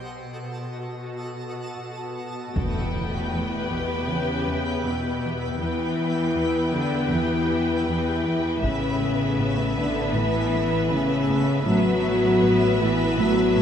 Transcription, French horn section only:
1.80 B3
2.57 A3
3.70 B3
4.08 C#4
4.84 B3
5.60 E4
6.74 D4
7.13 E4
7.88 E4
8.65 C#4
9.77 D4
10.15 E4
10.90 C#4
11.67 F#4
12.81 E4
13.19 F#4

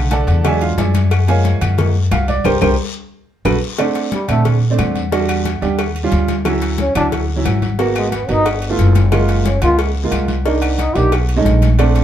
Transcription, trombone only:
4.13 G3
4.30 A3
6.81 C#4
6.97 D4
7.97 G#3
8.14 B3
8.30 D#4
9.31 A#3
9.47 C#4
9.63 F4
10.63 C4
10.80 D#4
10.96 G4
11.96 D4

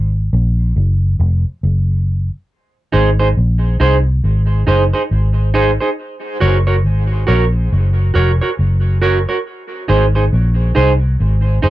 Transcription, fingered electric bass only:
Already playing: G#1
0.33 A#1
0.76 F#1
1.20 F1
1.63 F#1
2.94 G#1
3.37 A#1
3.81 C2
4.24 G#1
4.68 F#1
5.11 G#1
6.42 F#1
6.85 G#1
7.29 A#1
7.72 F#1
8.16 F1
8.59 F#1
9.89 G#1
10.33 A#1
10.77 C2
11.20 G#1
11.64 F#1

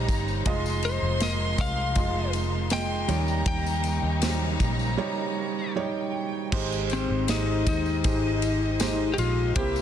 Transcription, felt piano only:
Already playing: G3 D#4 C5 C#5 D#5
0.46 G#3 F4 D#5
1.21 G#3 F4 A#4
1.96 G#3 F4 D#5
2.71 G#3 F4 D#5
3.08 D#3 G3 D#4 C#5
4.22 F#3 D#4 C5
4.29 G3
4.97 G3 D#4 C#5
5.76 G3 D#4 C#5
6.53 G#2 G#3 D#4 G4 C5
7.29 G#3 D#4 G4 D#5
8.05 G#3 D#4 G4 C5
8.80 G#3 D#4 G4 C5
9.56 C3 A#3 E4 G4 C5

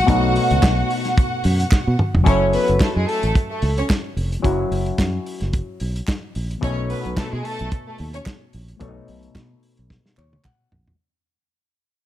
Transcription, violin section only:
Already playing: F#4 F#5
2.26 C#4 C#5
2.53 B3 B4
2.80 A3 A4
2.96 G#3 G#4
3.07 A3 A4
3.50 A3 A4
3.78 C#4 C#5
6.63 C#4 C#5
6.89 B3 B4
7.17 A3 A4
7.32 G#3 G#4
7.45 A3 A4
7.86 A3 A4
8.14 C#4 C#5

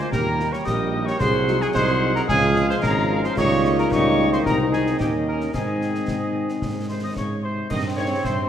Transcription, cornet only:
0.00 C5
0.13 A#4
0.52 C#5
0.66 D#5
1.07 C#5
1.19 C5
1.61 G#4
1.74 C5
2.15 A#4
2.28 G#4
2.70 C5
2.82 A#4
3.26 C5
3.38 C#5
3.79 A#4
3.91 C#5
4.33 C5
4.45 A#4
4.72 G#4
5.00 G4
5.27 A#4
5.54 G#4
6.89 C5
7.03 D#5
7.16 C#5
7.44 C5
7.70 D#5
7.96 C#5
8.24 C5

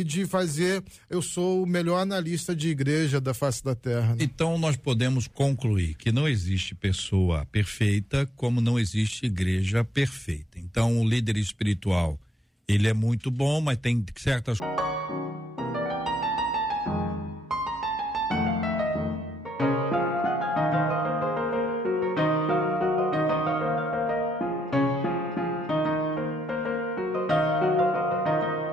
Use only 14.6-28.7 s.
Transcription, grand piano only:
Already playing: D#3 F#3 C#4
14.62 A#4 D#5 F#5 A#5
14.78 C#5 F#5 A#5 C#6
15.09 D#3 F#3 C#4
15.58 C3 E3 A#3 A#5
15.74 D5
15.86 F#5
15.90 G5
16.06 A#5
16.23 A5
16.38 A#5
16.54 A5
16.70 G#5
16.86 F2 D#3 G#3
17.51 C6
17.67 A#5
17.83 A5
17.99 G#5
18.15 A5
18.30 F2 D#3 A3 F#5
18.47 F5
18.63 E5
18.79 D#5
18.95 F2 D#3 A3
19.59 C#3 C#4 A#4
19.91 F3 F4 G#4
20.24 F3 F4 G#4
20.56 D#3 D#4 D#5
20.72 D#3 D#4 D#5
21.05 A#3 A#4 C5
21.36 A#3 A#4 C5
21.53 A#3 A#4 C5
21.85 F#3 F#4 A#4
22.16 D#3 D#4 D#5
22.48 F#3 F#4 A#4
22.80 F#3 F#4 A#4
23.12 D#3 D#4 D#5
23.29 D#3 D#4 D#5
23.61 A#3 A#4 C5
23.93 A#3 A#4 C5
24.09 A#3 A#4 D#5
24.41 F3 F4 G#4
24.72 C#3 C#4 C#5
25.04 F3 F4 G#4
25.37 F3 F4 G#4
25.69 D#3 D#4 D#5
25.85 D#3 D#4 D#5
26.17 A#3 A#4 C5
26.49 A#3 A#4 C5
26.65 A#3 A#4 C5
26.97 F#3 F#4 A#4
27.29 D#3 D#4 D#5
27.61 F#3 F#4 A#4
27.94 F#3 F#4 A#4
28.25 D#3 D#4 D#5
28.42 D#3 D#4 D#5

